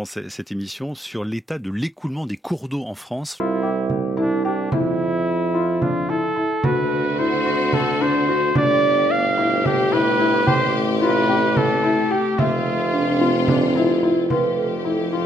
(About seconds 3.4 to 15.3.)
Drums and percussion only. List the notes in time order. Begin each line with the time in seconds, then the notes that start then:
3.63 frame drum
3.90 frame drum
4.72 frame drum
5.00 frame drum
5.82 frame drum
6.64 frame drum
6.91 frame drum
7.46 frame drum
7.73 frame drum
8.55 frame drum
8.83 frame drum
9.38 frame drum
9.65 frame drum
10.47 frame drum
10.75 frame drum
11.29 frame drum
11.57 frame drum
12.39 frame drum
13.21 frame drum
13.48 frame drum
13.75 frame drum
14.03 frame drum
14.30 frame drum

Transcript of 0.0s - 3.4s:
cette émission sur l'état de l'écoulement des cours d'eau en France.